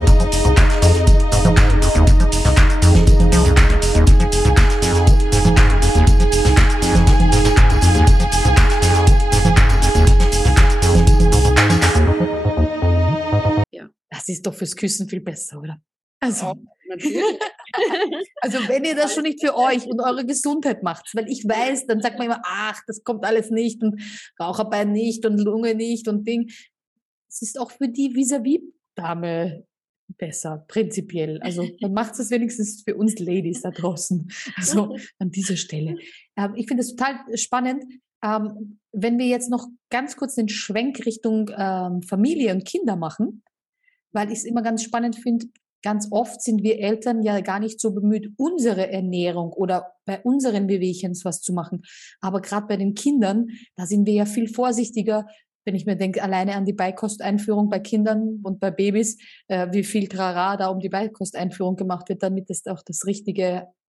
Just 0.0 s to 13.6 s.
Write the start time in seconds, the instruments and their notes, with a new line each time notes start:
Already playing: string section D#4 D#5, ambient pad D#4 G#4 F5
0.07 analog synth bass F1, acid bass F2, kick, closed hi-hat, tambourine, shaker
0.20 acid bass F3, closed hi-hat, shaker
0.32 analog synth bass F1, open hi-hat, tambourine, shaker
0.45 analog synth bass C2, acid bass G#2, closed hi-hat, shaker
0.57 acid bass D#2, kick, snare, clap, closed hi-hat, tambourine, shaker
0.70 snare, closed hi-hat, shaker
0.82 acid bass F2, analog synth bass F2, snare, open hi-hat, tambourine, shaker
0.95 snare, closed hi-hat, shaker
1.07 acid bass F3, kick, closed hi-hat, tambourine, shaker
1.20 closed hi-hat
1.32 analog synth bass F1, acid bass G#2, open hi-hat, tambourine, shaker
1.45 acid bass G#2, closed hi-hat, low conga, shaker
1.56 acid bass G#2, kick, snare, clap, closed hi-hat, tambourine, shaker
1.70 analog synth bass F1, acid bass F2, closed hi-hat
1.82 acid bass F2, open hi-hat, shaker
1.95 analog synth bass F1, acid bass D#2, closed hi-hat, shaker
2.07 acid bass F2, kick, closed hi-hat, tambourine, shaker
2.20 acid bass F3, closed hi-hat, shaker
2.32 analog synth bass F1, open hi-hat, tambourine, shaker
2.44 analog synth bass C2, acid bass G#2, snare, open hi-hat, shaker
2.56 acid bass D#2, kick, snare, clap, closed hi-hat, tambourine, shaker
2.70 closed hi-hat, shaker
2.82 analog synth bass F2, acid bass F2, open hi-hat, tambourine, shaker
2.95 kick, snare, closed hi-hat, low conga, shaker
3.07 acid bass F3, kick, closed hi-hat, tambourine, shaker
3.20 analog synth bass F1, closed hi-hat, low conga
3.32 analog synth bass C2, acid bass F3, open hi-hat, shaker
3.45 acid bass F2, closed hi-hat, shaker
3.57 acid bass D#2, kick, snare, clap, closed hi-hat, tambourine, shaker
3.70 acid bass F1, closed hi-hat
3.82 analog synth bass F1, open hi-hat, tambourine, shaker
3.95 analog synth bass D#1, acid bass D#2, closed hi-hat, shaker
4.07 analog synth bass F1, acid bass F2, string section G#4 G#5, kick, closed hi-hat, tambourine, shaker
4.20 acid bass F3, closed hi-hat, shaker
4.32 analog synth bass F1, open hi-hat, tambourine, shaker
4.45 analog synth bass C2, acid bass G#2, closed hi-hat, shaker
4.57 acid bass D#2, kick, snare, clap, closed hi-hat, tambourine, shaker
4.70 snare, closed hi-hat, shaker
4.82 acid bass F2, analog synth bass F2, snare, open hi-hat, tambourine, shaker
4.95 snare, closed hi-hat, shaker
5.07 acid bass F3, kick, closed hi-hat, tambourine, shaker
5.20 closed hi-hat
5.32 analog synth bass F1, acid bass G#2, open hi-hat, tambourine, shaker
5.45 acid bass G#2, closed hi-hat, low conga, shaker
5.57 acid bass G#2, kick, snare, clap, closed hi-hat, tambourine, shaker
5.70 analog synth bass F1, acid bass F2, closed hi-hat
5.82 acid bass F2, open hi-hat, tambourine, shaker
5.95 analog synth bass F1, acid bass D#2, closed hi-hat, shaker
6.07 acid bass F2, kick, closed hi-hat, tambourine, shaker
6.20 acid bass F3, closed hi-hat, shaker
6.32 analog synth bass F1, open hi-hat, tambourine, shaker
6.44 analog synth bass C2, acid bass G#2, snare, open hi-hat, shaker
6.57 acid bass D#2, kick, snare, clap, closed hi-hat, tambourine, shaker
6.70 closed hi-hat, shaker
6.82 acid bass F2, analog synth bass F2, open hi-hat, tambourine, shaker
6.95 kick, snare, closed hi-hat, low conga, shaker
7.07 acid bass F3, kick, snare, closed hi-hat, tambourine, shaker
7.20 analog synth bass F1, closed hi-hat, low conga
7.32 acid bass G#2, open hi-hat, tambourine, shaker
7.45 acid bass G#2, snare, closed hi-hat, tambourine, shaker
7.57 analog synth bass F1, acid bass G#2, kick, clap, closed hi-hat, shaker
7.70 analog synth bass C2, acid bass F2, closed hi-hat, tambourine
7.81 acid bass F2, analog synth bass F2, open hi-hat, tambourine, shaker
7.95 acid bass D#2, closed hi-hat, shaker
8.07 analog synth bass F1, acid bass F2, kick, closed hi-hat, tambourine, shaker
8.20 acid bass F3, closed hi-hat, shaker
8.32 analog synth bass F1, open hi-hat, tambourine, shaker
8.45 analog synth bass C2, acid bass G#2, closed hi-hat, shaker
8.57 acid bass D#2, kick, snare, clap, closed hi-hat, tambourine, shaker
8.70 snare, closed hi-hat, shaker
8.82 acid bass F2, analog synth bass F2, snare, open hi-hat, tambourine, shaker
8.95 snare, closed hi-hat, shaker
9.07 acid bass F3, kick, closed hi-hat, tambourine, shaker
9.20 closed hi-hat
9.32 analog synth bass F1, acid bass G#2, open hi-hat, tambourine, shaker
9.45 acid bass G#2, closed hi-hat, low conga, shaker
9.57 acid bass G#2, kick, clap, closed hi-hat, tambourine, shaker
9.69 analog synth bass F1, acid bass F2, closed hi-hat, tambourine
9.82 acid bass F2, open hi-hat, shaker
9.95 analog synth bass F1, acid bass D#2, closed hi-hat, tambourine, shaker
10.07 acid bass F2, kick, snare, closed hi-hat, tambourine, shaker
10.20 acid bass F3, snare, closed hi-hat, shaker
10.32 analog synth bass F1, open hi-hat, tambourine, shaker
10.45 analog synth bass C2, acid bass G#2, open hi-hat, shaker
10.57 acid bass D#2, kick, snare, clap, closed hi-hat, tambourine, shaker
10.70 closed hi-hat, shaker
10.82 analog synth bass F2, acid bass F2, open hi-hat, tambourine, shaker
10.95 kick, snare, closed hi-hat, low conga, shaker
11.07 acid bass F3, kick, closed hi-hat, tambourine, shaker
11.20 analog synth bass F1, closed hi-hat, low conga, shaker
11.32 analog synth bass C2, acid bass G#2, open hi-hat, shaker
11.44 acid bass G#2, closed hi-hat, shaker
11.57 acid bass G#2, snare, clap, closed hi-hat, tambourine, shaker
11.69 acid bass F2, snare, closed hi-hat, tambourine, low conga, shaker
11.82 acid bass F2, snare, clap, open hi-hat, tambourine, shaker
11.95 acid bass D#2, closed hi-hat, shaker
12.07 acid bass F2, ambient pad D#4, string section D#4 D#5
12.20 acid bass F3
12.45 acid bass G#2
12.57 acid bass D#2
12.82 acid bass F2
12.95 ambient pad G#4
13.05 acid bass F3, ambient pad F5
13.32 acid bass G#2
13.45 acid bass G#2
13.57 acid bass G#2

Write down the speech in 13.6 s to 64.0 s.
Ja. Das ist doch fürs Küssen viel besser, oder? Also, also wenn ihr das schon nicht für euch und eure Gesundheit macht, weil ich weiß, dann sagt man immer, ach, das kommt alles nicht und Raucherbein nicht und Lunge nicht und Ding. Es ist auch für die Vis-à-vis-Dame besser, prinzipiell. Also dann macht es wenigstens für uns Ladies da draußen. Also an dieser Stelle. Ähm, ich finde es total spannend. Ähm, wenn wir jetzt noch ganz kurz den Schwenk Richtung ähm, Familie und Kinder machen, weil ich es immer ganz spannend finde, ganz oft sind wir Eltern ja gar nicht so bemüht, unsere Ernährung oder bei unseren Bewegchens was zu machen. Aber gerade bei den Kindern, da sind wir ja viel vorsichtiger, wenn ich mir denke, alleine an die Beikosteinführung bei Kindern und bei Babys, äh, wie viel Trara da um die Beikosteinführung gemacht wird, damit es auch das richtige